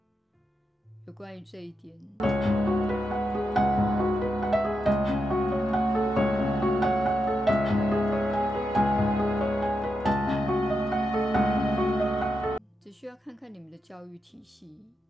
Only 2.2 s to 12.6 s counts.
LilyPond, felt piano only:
\new Staff \with { instrumentName = "Felt piano" } { \time 4/4 \key cis \minor \tempo 4 = 93 << { cis''2 fis''4. e''8 | dis''2 cis''4 fis''4 | e''2 gis''2 | a''2 fis''4 r4 | } \\ { \tuplet 3/2 { cis,8 gis,8 fis'8 b'8 fis''8 gis'8 cis,8 gis,8 fis'8 b'8 fis''8 gis'8 } | \tuplet 3/2 { cis,8 cis8 fis'8 cis''8 fis''8 a'8 cis,8 cis8 fis'8 cis''8 fis''8 a'8 } | \tuplet 3/2 { cis,8 gis,8 gis'8 cis''8 gis''8 b'8 cis,8 gis,8 gis'8 cis''8 gis''8 b'8 } | \tuplet 3/2 { cis,8 cis8 fis'8 dis''8 fis''8 a'8 cis,8 cis8 fis'8 dis''8 fis''8 a'8 } | } >> }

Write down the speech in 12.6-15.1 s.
只需要看看你们的教育体系